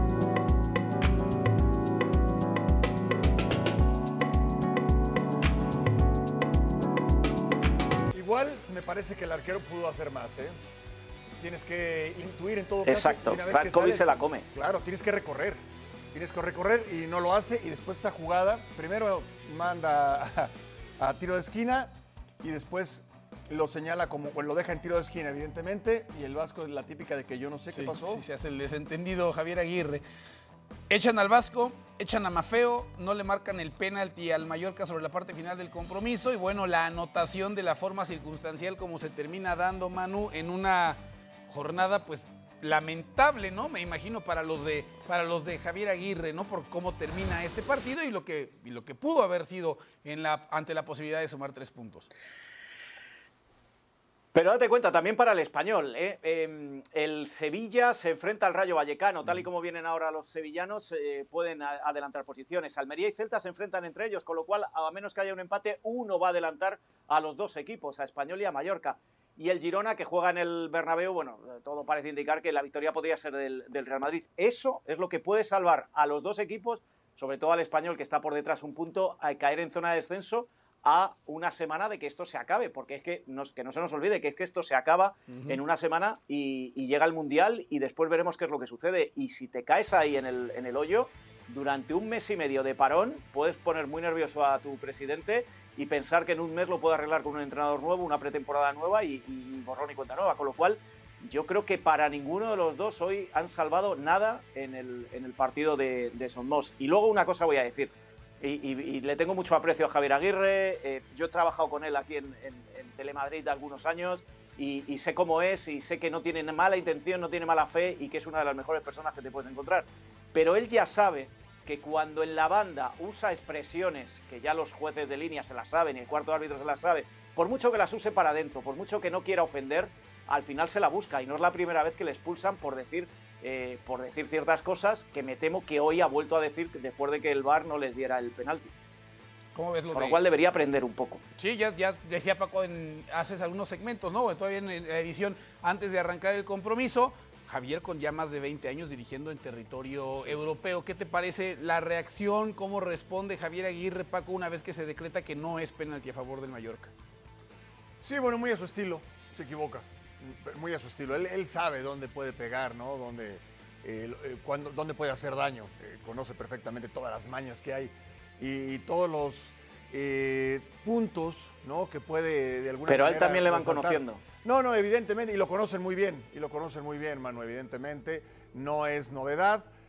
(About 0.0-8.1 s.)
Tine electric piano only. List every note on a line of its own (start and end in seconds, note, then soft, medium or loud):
0.00 0.19 A2 medium
0.00 0.20 E3 medium
0.00 0.20 G3 medium
0.00 0.21 B3 medium
0.00 0.22 C#4 medium
0.00 0.23 F#4 loud
0.19 0.75 A2 medium
0.19 0.75 E3 medium
0.19 0.76 G3 medium
0.19 0.76 B3 medium
0.19 0.77 C#4 medium
0.19 0.77 F#4 medium
0.89 1.12 A2 medium
0.89 1.12 E3 medium
0.89 1.12 G3 medium
0.89 1.13 B3 medium
0.89 1.13 C#4 medium
0.89 1.14 G4 medium
1.17 1.50 A2 medium
1.17 1.51 E3 medium
1.17 1.51 G3 medium
1.17 1.51 B3 medium
1.17 1.52 C#4 medium
1.21 1.52 E4 medium
1.57 1.91 A2 medium
1.57 1.92 E3 medium
1.57 1.92 G3 medium
1.57 1.92 B3 medium
1.57 1.93 C#4 medium
1.57 1.93 F#4 medium
1.99 2.33 A2 medium
1.99 2.33 E3 medium
1.99 2.33 G3 medium
1.99 2.34 B3 medium
1.99 2.34 C#4 medium
2.03 2.35 F#4 loud
2.39 2.95 A2 medium
2.39 2.96 E3 medium
2.39 2.96 G3 medium
2.39 2.96 B3 medium
2.39 2.97 C#4 medium
2.39 2.97 E4 loud
3.09 3.32 A2 medium
3.09 3.32 E3 medium
3.09 3.33 G3 medium
3.09 3.24 B3 medium
3.09 3.24 C#4 medium
3.13 3.25 A4 medium
3.24 3.38 G4 medium
3.24 3.38 E5 medium
3.39 3.51 E4 medium
3.39 3.51 C#5 medium
3.51 3.66 C#4 medium
3.51 3.66 A4 medium
3.67 3.77 A3 medium
3.67 3.79 F#4 medium
3.77 4.11 D3 medium
3.77 4.12 A3 medium
3.77 4.12 B3 medium
3.77 4.13 C#4 medium
3.77 4.13 F#4 medium
4.19 4.53 D3 medium
4.19 4.53 A3 medium
4.19 4.54 B3 medium
4.19 4.54 C#4 medium
4.19 4.55 F#4 medium
4.59 5.15 D3 medium
4.59 5.16 A3 medium
4.59 5.16 B3 medium
4.59 5.17 C#4 medium
4.59 5.17 F#4 loud
5.29 5.52 D3 medium
5.29 5.52 A3 medium
5.29 5.53 B3 medium
5.29 5.53 C#4 medium
5.29 5.54 A4 medium
5.57 5.90 D3 medium
5.57 5.91 A3 medium
5.57 5.91 B3 medium
5.57 5.92 C#4 medium
5.57 5.92 F#4 medium
5.97 6.32 D3 medium
5.97 6.32 A3 medium
5.97 6.33 B3 medium
5.97 6.33 C#4 medium
5.97 6.33 F#4 medium
6.40 6.73 D3 medium
6.40 6.74 A3 medium
6.40 6.74 B3 medium
6.40 6.75 C#4 medium
6.40 6.75 E4 medium
6.80 7.36 D3 medium
6.80 7.36 A3 medium
6.80 7.37 B3 medium
6.80 7.37 C#4 medium
6.80 7.37 E4 loud
7.50 7.72 D3 medium
7.50 7.73 A3 medium
7.50 7.73 B3 medium
7.50 7.74 C#4 medium
7.50 7.74 F#4 medium
7.77 7.91 D3 medium
7.77 7.91 A3 medium
7.77 7.91 B3 medium
7.77 7.92 C#4 medium
7.77 7.93 F#4 medium
7.90 8.11 A2 medium
7.90 8.11 E3 medium
7.90 8.11 G3 medium
7.90 8.11 B3 medium
7.90 8.11 C#4 medium
7.90 8.11 F#4 loud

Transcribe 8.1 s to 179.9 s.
Igual me parece que el arquero pudo hacer más, ¿eh? Tienes que intuir en todo caso. Exacto. que Francovi sales- se la come. Claro, tienes que recorrer. Tienes que recorrer y no lo hace. Y después esta jugada, primero manda a, a tiro de esquina y después lo señala como, bueno, lo deja en tiro de esquina, evidentemente. Y el Vasco es la típica de que yo no sé qué Sí, pasó. sí, se hace el desentendido Javier Aguirre. Echan al Vasco, echan a Mafeo, no le marcan el penalti al Mallorca sobre la parte final del compromiso y bueno, la anotación de la forma circunstancial como se termina dando Manu en una jornada pues lamentable, ¿no? Me imagino para los de para los de Javier Aguirre, ¿no? Por cómo termina este partido y lo que y lo que pudo haber sido en la ante la posibilidad de sumar tres puntos. Pero date cuenta, también para el español, ¿eh? Eh, el Sevilla se enfrenta al Rayo Vallecano, tal y como vienen ahora los sevillanos, eh, pueden adelantar posiciones. Almería y Celta se enfrentan entre ellos, con lo cual, a menos que haya un empate, uno va a adelantar a los dos equipos, a Español y a Mallorca. Y el Girona, que juega en el Bernabéu, bueno, todo parece indicar que la victoria podría ser del, del Real Madrid. Eso es lo que puede salvar a los dos equipos, sobre todo al Español, que está por detrás un punto, a caer en zona de descenso a una semana de que esto se acabe, porque es que, nos- que no se nos olvide que es que esto se acaba en una semana y, y llega el Mundial y después veremos qué es lo que sucede. Y si te caes ahí en el, en el hoyo, durante un mes y medio de parón, puedes poner muy nervioso a tu presidente y pensar que en un mes lo puede arreglar con un entrenador nuevo, una pretemporada nueva y, y borrón y cuenta nueva. Con lo cual, yo creo que para ninguno de los dos hoy han salvado nada en el, en el partido de, de Somos. Y luego una cosa voy a decir. Y, y- y le tengo mucho aprecio a Javier Aguirre. eh, yo he trabajado con él aquí en, en- en Telemadrid algunos años y, y sé cómo es y sé que no tiene mala intención, no tiene mala fe y que es una de las mejores personas que te puedes encontrar. Pero él ya sabe que cuando en la banda usa expresiones que ya los jueces de línea se las saben y el cuarto árbitro se las sabe, por mucho que las use para adentro, por mucho que no quiera ofender, al final se la busca y no es la primera vez que le expulsan por decir eh, por decir ciertas cosas que me temo que hoy ha vuelto a decir después de que el VAR no les diera el penalti. ¿Cómo ves lo Con de lo cual debería aprender un poco. Sí, ya, ya decía Paco, en, haces algunos segmentos, ¿no? Todavía en la edición, antes de arrancar el compromiso, Javier con ya más de 20 años dirigiendo en territorio europeo. ¿Qué te parece la reacción? ¿Cómo responde Javier Aguirre, Paco, una vez que se decreta que no es penalti a favor del Mallorca? Sí, bueno, muy a su estilo, se equivoca. Muy a su estilo. Él, él sabe dónde puede pegar, ¿no? Dónde, eh, cuándo- dónde puede hacer daño. Eh, conoce perfectamente todas las mañas que hay y, todos los eh, puntos, ¿no? Que puede de alguna Pero a él manera también le van resaltar. conociendo. No, no, evidentemente, y lo conocen muy bien, y lo conocen muy bien, Manu, evidentemente. No es novedad.